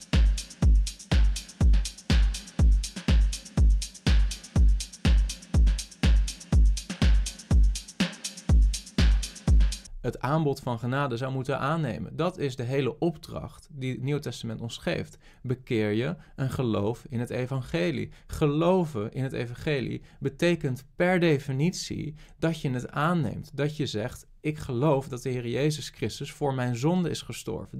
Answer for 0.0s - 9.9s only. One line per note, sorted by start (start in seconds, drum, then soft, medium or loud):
0.01 shaker soft
0.13 kick loud
0.13 snare loud
0.13 shaker soft
0.26 shaker soft
0.38 open hi-hat loud
0.38 shaker medium
0.50 shaker soft
0.62 kick loud
0.62 shaker soft
0.75 shaker soft
0.87 open hi-hat loud
0.87 shaker medium
1.00 shaker soft
1.11 kick loud
1.11 snare loud
1.11 shaker soft
1.24 shaker soft
1.36 open hi-hat loud
1.36 shaker medium
1.49 shaker soft
1.61 kick loud
1.61 shaker soft
1.73 snare soft
1.73 shaker soft
1.85 open hi-hat loud
1.85 shaker medium
1.98 shaker soft
2.10 kick loud
2.10 snare loud
2.10 shaker soft
2.22 shaker soft
2.34 open hi-hat loud
2.34 shaker medium
2.47 shaker soft
2.59 kick loud
2.59 shaker soft
2.72 shaker soft
2.84 open hi-hat loud
2.84 shaker medium
2.96 snare soft
2.96 shaker soft
3.08 kick loud
3.08 snare loud
3.08 shaker soft
3.21 shaker soft
3.33 open hi-hat loud
3.33 shaker medium
3.45 shaker soft
3.57 kick loud
3.57 shaker soft
3.70 shaker soft
3.82 open hi-hat loud
3.82 shaker medium
3.95 shaker soft
4.07 kick loud
4.07 snare loud
4.07 shaker soft
4.19 shaker soft
4.31 open hi-hat loud
4.31 shaker medium
4.44 shaker soft
4.56 kick loud
4.56 shaker soft
4.68 shaker soft
4.80 open hi-hat loud
4.80 shaker medium
4.93 shaker soft
5.05 kick loud
5.05 snare loud
5.05 shaker soft
5.18 shaker soft
5.30 open hi-hat loud
5.30 shaker medium
5.42 shaker soft
5.54 kick loud
5.54 shaker soft
5.67 snare soft
5.67 shaker soft
5.79 open hi-hat loud
5.79 shaker medium
5.91 shaker soft
6.03 kick loud
6.03 snare loud
6.03 shaker soft
6.16 shaker soft
6.28 open hi-hat loud
6.28 shaker medium
6.41 shaker soft
6.53 kick loud
6.53 shaker soft
6.65 shaker soft
6.77 open hi-hat loud
6.77 shaker medium
6.90 snare soft
6.90 shaker soft
7.02 kick loud
7.02 snare loud
7.02 shaker soft
7.14 shaker soft
7.26 open hi-hat loud
7.26 shaker medium
7.39 shaker soft
7.51 kick loud
7.51 shaker soft
7.64 shaker soft
7.76 open hi-hat loud
7.76 shaker medium
7.88 shaker soft
8.00 snare loud
8.00 shaker soft
8.13 shaker soft
8.25 open hi-hat loud
8.25 shaker medium
8.37 shaker soft
8.49 kick loud
8.49 shaker soft
8.62 shaker soft
8.74 open hi-hat loud
8.74 shaker medium
8.86 shaker soft
8.98 kick loud
8.98 snare loud
8.98 shaker soft
9.11 shaker soft
9.23 open hi-hat loud
9.23 shaker medium
9.36 shaker soft
9.48 kick loud
9.48 shaker soft
9.60 snare soft
9.60 shaker soft
9.72 open hi-hat loud
9.72 shaker medium